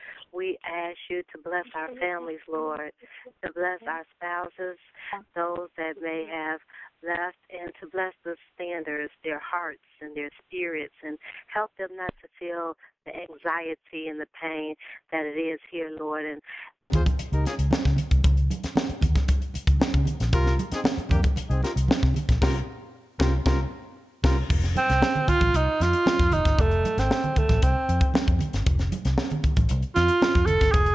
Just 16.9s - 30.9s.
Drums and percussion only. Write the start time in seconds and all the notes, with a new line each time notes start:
16.92 kick, closed hi-hat, low conga
17.06 kick, closed hi-hat, high conga
17.19 closed hi-hat
17.33 closed hi-hat
17.45 snare, closed hi-hat, muted conga
17.59 closed hi-hat
17.71 snare, muted conga, high conga
17.85 kick, snare
17.96 closed hi-hat, muted conga, low conga
18.11 kick, closed hi-hat
18.24 kick, closed hi-hat, muted conga
18.37 closed hi-hat
18.50 closed hi-hat, muted conga, high conga
18.64 snare, closed hi-hat
18.75 snare, muted conga, high conga
18.90 closed hi-hat
19.01 kick, closed hi-hat, muted conga, low conga
19.15 kick, snare, closed hi-hat, high conga
19.28 kick, closed hi-hat, muted conga
19.42 closed hi-hat
19.54 closed hi-hat, muted conga
19.67 kick, closed hi-hat
19.80 snare, high conga
19.94 kick, closed hi-hat
20.05 closed hi-hat, muted conga, low conga
20.20 snare, closed hi-hat
20.33 kick, closed hi-hat, muted conga
20.46 snare
20.59 closed hi-hat, high conga
20.72 snare, closed hi-hat
20.84 snare, muted conga, high conga
20.98 closed hi-hat
21.09 kick, closed hi-hat, muted conga, low conga
21.23 kick, closed hi-hat, high conga
21.36 closed hi-hat, muted conga
21.51 closed hi-hat
21.63 snare, closed hi-hat, muted conga
21.77 closed hi-hat
21.88 snare, muted conga, high conga
22.03 kick, snare
22.14 closed hi-hat, muted conga, low conga
22.29 kick, snare, closed hi-hat
22.42 kick, snare, crash
23.20 kick, snare
23.46 kick, snare
24.24 kick, snare, crash
24.49 kick, crash, muted conga
24.63 snare, closed hi-hat
24.76 closed hi-hat, high conga
24.90 snare, closed hi-hat
25.02 snare, muted conga, high conga
25.15 closed hi-hat, low conga
25.27 kick, closed hi-hat, muted conga, low conga
25.41 kick, closed hi-hat, high conga
25.54 closed hi-hat, muted conga
25.80 snare, closed hi-hat, muted conga
25.93 closed hi-hat
26.06 snare, muted conga, high conga
26.19 kick, snare, closed hi-hat
26.31 closed hi-hat, low conga
26.45 kick, snare, closed hi-hat
26.59 kick, closed hi-hat, muted conga
26.71 closed hi-hat
26.85 closed hi-hat, muted conga, high conga
26.98 snare, closed hi-hat
27.10 snare, high conga
27.23 closed hi-hat, low conga
27.36 kick, closed hi-hat, low conga
27.49 kick, snare, closed hi-hat, high conga
27.62 kick, closed hi-hat, muted conga
27.89 closed hi-hat
28.01 kick, closed hi-hat
28.14 snare, muted conga, high conga
28.28 kick, closed hi-hat
28.39 closed hi-hat, muted conga, low conga
28.53 snare, closed hi-hat
28.66 kick, closed hi-hat
28.79 snare, closed hi-hat
28.92 closed hi-hat, muted conga, high conga
29.05 snare, closed hi-hat
29.17 snare, muted conga, high conga
29.30 closed hi-hat, low conga
29.43 kick, closed hi-hat, muted conga, low conga
29.56 kick, closed hi-hat, high conga
29.69 closed hi-hat, muted conga
29.82 closed hi-hat
29.96 snare, closed hi-hat, muted conga
30.08 closed hi-hat
30.22 snare, high conga
30.35 kick, snare, closed hi-hat
30.47 closed hi-hat, muted conga, low conga
30.61 kick, snare, closed hi-hat
30.74 kick, closed hi-hat, muted conga
30.86 closed hi-hat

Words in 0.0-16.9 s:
We ask you to bless our families, Lord, to bless our spouses, those that may have left, and to bless the standers, their hearts and their spirits, and help them not to feel the anxiety and the pain that it is here, Lord, and